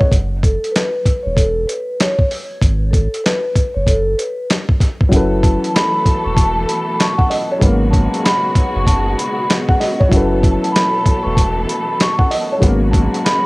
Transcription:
Already playing: D#5 F#5
0.00 C#5, kick
0.12 F#1, kick, closed hi-hat
0.43 A4, kick, closed hi-hat
0.64 closed hi-hat
0.72 B4, closed hi-hat
0.76 snare
1.06 kick, closed hi-hat
1.23 E1 C#5
1.35 E1 A4, kick, closed hi-hat
1.67 B4, closed hi-hat
2.00 C#5, snare, closed hi-hat
2.19 kick
2.31 open hi-hat
2.62 G#1, kick, closed hi-hat
2.91 A4, kick, closed hi-hat
3.14 closed hi-hat
3.24 B4, snare, closed hi-hat
3.56 kick, closed hi-hat
3.74 F#1 C#5
3.87 F#1 A4, kick, closed hi-hat
4.18 B4, closed hi-hat
4.50 snare, closed hi-hat
4.69 kick
4.80 kick, snare, closed hi-hat
5.01 kick
5.09 F#1 B2 E3 F#3 A3 C#4 E4 A4, kick, closed hi-hat
5.13 F#4 A4 B4
5.43 A5, kick, closed hi-hat
5.64 closed hi-hat
5.75 B5, snare, closed hi-hat
6.06 kick, closed hi-hat
6.24 E1 C#6
6.36 E1 A5, kick, closed hi-hat
6.69 B5, closed hi-hat
6.99 C#6, snare, closed hi-hat
7.18 F#5, kick
7.30 D#5, open hi-hat
7.51 C#5
7.58 G#1 G#2 C#3 F#3 G#3 B3 F#4, kick
7.62 A#3 C#4, closed hi-hat
7.91 A5, kick, closed hi-hat
8.14 closed hi-hat
8.24 B5, snare, closed hi-hat
8.56 kick, closed hi-hat
8.76 F#1 C#6
8.87 F#1 A5, kick, closed hi-hat
9.18 B5, closed hi-hat
9.50 snare, closed hi-hat
9.68 F#5, kick
9.80 D#5, snare, open hi-hat
9.99 C#5, kick
10.09 F#1 E3 F#3 A3 C#4 E4 A4, kick, closed hi-hat
10.13 F#4 A4 B4
10.43 A5, kick, closed hi-hat
10.64 closed hi-hat
10.72 B5, closed hi-hat
10.76 snare
11.06 kick, closed hi-hat
11.23 E1 C#6
11.35 E1 A5, kick, closed hi-hat
11.68 B5, closed hi-hat
12.00 C#6, snare, closed hi-hat
12.18 F#5, kick
12.31 D#5, open hi-hat
12.52 C#5
12.58 G#1 G#2 F#3 B3, kick
12.63 C#3 G#3 A#3 C#4 F#4, closed hi-hat
12.91 A5, kick, closed hi-hat
13.14 closed hi-hat
13.24 B5, snare, closed hi-hat

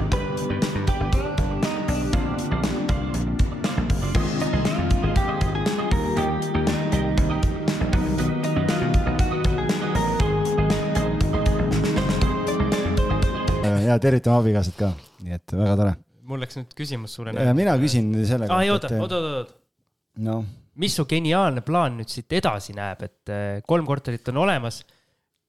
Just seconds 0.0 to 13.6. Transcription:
Already playing: D#3 C4 D4 G4
0.00 muted clean electric guitar stroke
0.10 G1 D3 G3 B3 G4 B4 D5, kick, closed hi-hat
0.37 muted clean electric guitar stroke, closed hi-hat
0.49 G2 G4 B4 D5
0.62 muted clean electric guitar stroke, muted slap bass stroke, snare, closed hi-hat
0.75 G2, muted clean electric guitar stroke
0.87 G4 B4 D5, kick, closed hi-hat
1.00 G1 G4 B4 D5
1.13 D4, muted clean electric guitar stroke, kick, closed hi-hat
1.25 muted clean electric guitar stroke
1.38 G1, kick, closed hi-hat
1.50 muted clean electric guitar stroke
1.63 D#4, muted clean electric guitar stroke, snare, closed hi-hat
1.76 muted clean electric guitar stroke
1.88 B1 D4, open hi-hat
2.01 muted clean electric guitar stroke
2.12 A#1 C3 D3 A#3 C4 D4 F4 C5 D5, kick, closed hi-hat
2.38 muted clean electric guitar stroke, closed hi-hat
2.51 A#1 F4 C5 D5
2.63 muted clean electric guitar stroke, snare, closed hi-hat
2.76 muted clean electric guitar stroke
2.89 C2 F4 C5 D5, kick, closed hi-hat
3.01 F4 C5 D5
3.14 A#1, muted clean electric guitar stroke, closed hi-hat
3.27 muted clean electric guitar stroke
3.39 kick, closed hi-hat
3.52 muted clean electric guitar stroke
3.64 F4 C5 D5, snare, closed hi-hat
3.77 A#1, muted clean electric guitar stroke
3.89 G1, muted clean electric guitar stroke, kick, open hi-hat
4.02 F#1 F4 C5 D5
4.14 F1 D#3 G#3 C4 F4 G#4 C5 D#5, kick, crash
4.40 D#4, muted clean electric guitar stroke, closed hi-hat
4.52 C2 G#4 C5 D#5
4.65 F4 G#4 C5 D#5, snare, closed hi-hat
4.78 F2, muted clean electric guitar stroke
4.90 muted clean electric guitar stroke, kick, closed hi-hat
5.03 G#1 G#4 C5 D#5
5.15 G4, muted clean electric guitar stroke, kick, closed hi-hat
5.28 G#4 C5 D#5
5.40 G#1 G#4 C5 D#5, kick, closed hi-hat
5.53 G#4, muted clean electric guitar stroke
5.66 muted clean electric guitar stroke, snare, closed hi-hat
5.78 G#4 C5 D#5
5.90 D#2 D#3 G3 A#3 G4 A#4, muted clean electric guitar stroke, kick, open hi-hat
6.04 muted clean electric guitar stroke
6.16 D#2 G4 A#4 D#5, closed hi-hat
6.29 muted clean electric guitar stroke
6.42 muted clean electric guitar stroke, closed hi-hat
6.54 D#2 G4 A#4 D#5
6.67 D#4, snare, closed hi-hat
6.80 muted clean electric guitar stroke
6.92 C2 G4 A#4 D#5, closed hi-hat
7.05 muted clean electric guitar stroke
7.17 C2, muted clean electric guitar stroke, kick, closed hi-hat
7.30 G4 A#4 D#5
7.43 kick, closed hi-hat
7.55 muted clean electric guitar stroke
7.68 snare, closed hi-hat
7.80 A#1, muted clean electric guitar stroke
7.92 B1 D#3 F#3 B3 D#4 F#4 B4 D#5, kick, open hi-hat
8.06 C2, muted clean electric guitar stroke
8.18 B1 F#4 B4 D#5, closed hi-hat
8.43 D#4, muted clean electric guitar stroke, closed hi-hat
8.56 F#2 F#4 B4 D#5
8.68 F4 F#4 B4 D#5, muted slap bass stroke, snare, closed hi-hat
8.81 B2, muted clean electric guitar stroke
8.94 muted clean electric guitar stroke, kick, closed hi-hat
9.06 B1 F#4 B4 D#5
9.19 F#4, muted clean electric guitar stroke, kick, closed hi-hat
9.31 F#4 B4 D#5
9.44 B1 F#4 B4 D#5, kick, closed hi-hat
9.56 G#4, muted clean electric guitar stroke
9.69 muted clean electric guitar stroke, snare, closed hi-hat
9.82 F#4 B4 D#5
9.94 A1 A#4, muted clean electric guitar stroke, open hi-hat
10.07 muted clean electric guitar stroke
10.19 G#1 C3 D#3 G#3 C4 D#4 G#4 C5 D#5, kick, closed hi-hat
10.32 muted clean electric guitar stroke
10.45 muted clean electric guitar stroke, closed hi-hat
10.57 G#1 G#4 C5 D#5
10.70 D#4, snare, closed hi-hat
10.83 muted clean electric guitar stroke
10.95 A#1 G#4 C5 D#5, closed hi-hat
11.08 muted clean electric guitar stroke
11.21 G#1, muted clean electric guitar stroke, kick, closed hi-hat
11.33 G#1 G#4 C5 D#5
11.46 D#3 G#3 C4 G#4 C5 D#5, kick, closed hi-hat
11.59 A#1, muted clean electric guitar stroke
11.71 G#1, snare
11.84 muted clean electric guitar stroke, snare
11.96 F#1 G#4 C5 D#5, snare
12.09 muted clean electric guitar stroke, snare
12.20 F1 D#3 F3 C4 D#4 F4 G#4 C5 D#5, kick, closed hi-hat
12.47 D5, muted clean electric guitar stroke, closed hi-hat
12.59 C2 G#4 C5 D#5
12.72 G#4 C5 D5 D#5, snare, closed hi-hat
12.84 F2, muted clean electric guitar stroke
12.97 C5, muted clean electric guitar stroke, kick, closed hi-hat
13.10 G#1 G#4 C5 D#5
13.22 C5, muted clean electric guitar stroke, kick, closed hi-hat
13.35 G#4 C5 D#5
13.47 G#1 G#4 C5 D#5, kick, closed hi-hat
13.60 muted clean electric guitar stroke

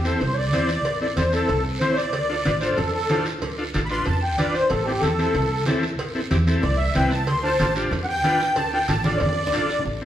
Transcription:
Already playing: E2
0.04 C4 E4 A4 C5, short guiro
0.20 C2 C5, cowbell, high conga, low conga, long guiro
0.33 C#5 D5
0.52 E2 C4 E4 C5, cowbell, high conga, short guiro
0.69 short guiro
0.85 A1, cowbell, high conga, long guiro
1.01 C4 E4 A4 D5
1.16 E2 C4 E4 A4 C5, cowbell, high conga, short guiro
1.32 C4 E4 A4, short guiro
1.49 C2, cowbell, high conga, low conga, long guiro
1.80 A1 C4 E4 C5, cowbell, high conga, short guiro
1.93 C#5
1.97 D5, short guiro
2.13 D2, cowbell, high conga, long guiro
2.29 D4 F4 A4
2.45 A1 D4 F4 B4, cowbell, high conga, short guiro
2.60 D4 F4 A4 C5, short guiro
2.77 F2 A4, cowbell, high conga, low conga, long guiro
2.93 A4
3.09 A1 D4 F4 C5, cowbell, high conga, low timbale, short guiro
3.25 short guiro
3.42 D2, cowbell, high conga, low conga, long guiro
3.58 D4 F4 A4
3.74 A1 D4 F4 A4, cowbell, high conga, short guiro
3.86 B5, short guiro
3.90 D4 F4 B4 C6
4.06 F2 A5, cowbell, high conga, low conga, long guiro
4.22 G5
4.38 A1 D4 F4 B4 D5, cowbell, high conga, short guiro
4.54 C5, short guiro
4.70 A1 A4, cowbell, high conga, long guiro
4.86 C4 E4 G4 A4
5.01 E2 C4 E4 A4, cowbell, high conga, short guiro
5.19 C4 E4 A4, short guiro
5.34 C2, cowbell, high conga, low conga, long guiro
5.66 E2 C4 E4 A4, cowbell, high conga, low timbale, short guiro
5.83 short guiro
5.99 A1, cowbell, high conga, long guiro
6.15 C4 E4 A4
6.31 E2 C4 E4 G4, cowbell, high conga, short guiro
6.47 C4 E4 A4, short guiro
6.62 C2 D5, cowbell, high conga, low conga, long guiro
6.78 E5
6.95 C2 C4 E4 B4 G5, cowbell, high conga, short guiro
7.11 A5, short guiro
7.27 D2 C6, cowbell, high conga, long guiro
7.43 D4 F4 A4 C5 A5
7.59 A1 D4 F4 A4, cowbell, high conga, short guiro
7.76 D4 F4 G4, short guiro
7.91 F2, cowbell, high conga, low conga, long guiro
8.04 F#5
8.09 G5
8.24 A1 D4 F4 B4, cowbell, high conga, short guiro
8.40 short guiro
8.56 D2 A5, cowbell, high conga, low conga, long guiro
8.73 D4 F4 A4 G5
8.88 A1 D4 F4 A4 A5, cowbell, high conga, short guiro
9.04 D4 F4 A4 D5, high conga, short guiro
9.17 C#5, cowbell
9.21 F2 D5, long guiro
9.26 high conga
9.47 low conga
9.53 A1 D4 F4 A4, cowbell, short guiro
9.58 low conga
9.69 short guiro
9.79 low conga
9.85 A1, high conga, long guiro
10.01 C4

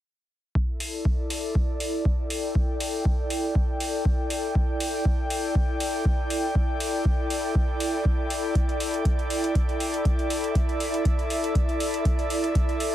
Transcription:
0.55 E4, kick
0.67 A4
0.80 open hi-hat
0.86 D5
1.05 kick
1.30 open hi-hat
1.55 kick
1.80 open hi-hat
2.05 kick
2.13 G5
2.30 open hi-hat
2.55 kick
2.80 open hi-hat
3.05 kick
3.30 open hi-hat
3.55 kick
3.80 open hi-hat
4.05 kick
4.30 open hi-hat
4.55 kick
4.80 open hi-hat
5.05 kick
5.30 open hi-hat
5.55 kick
5.80 open hi-hat
6.05 kick
6.30 open hi-hat
6.55 kick
6.80 open hi-hat
7.05 kick
7.30 open hi-hat
7.55 kick
7.80 open hi-hat
8.05 kick
8.30 open hi-hat
8.55 kick, closed hi-hat
8.69 closed hi-hat
8.80 open hi-hat
8.94 closed hi-hat
9.05 kick, closed hi-hat
9.19 closed hi-hat
9.30 open hi-hat
9.44 closed hi-hat
9.55 kick, closed hi-hat
9.69 closed hi-hat
9.80 open hi-hat
9.94 closed hi-hat
10.05 kick, closed hi-hat
10.12 E5
10.19 closed hi-hat
10.30 open hi-hat
10.44 closed hi-hat
10.55 kick, closed hi-hat
10.69 closed hi-hat
10.80 open hi-hat
10.94 closed hi-hat
11.05 kick, closed hi-hat
11.19 closed hi-hat
11.30 open hi-hat
11.44 closed hi-hat
11.55 kick, closed hi-hat
11.69 closed hi-hat
11.80 open hi-hat
11.94 closed hi-hat
12.05 kick, closed hi-hat
12.19 closed hi-hat
12.30 open hi-hat
12.44 closed hi-hat
12.55 kick, closed hi-hat
12.69 closed hi-hat
12.80 open hi-hat

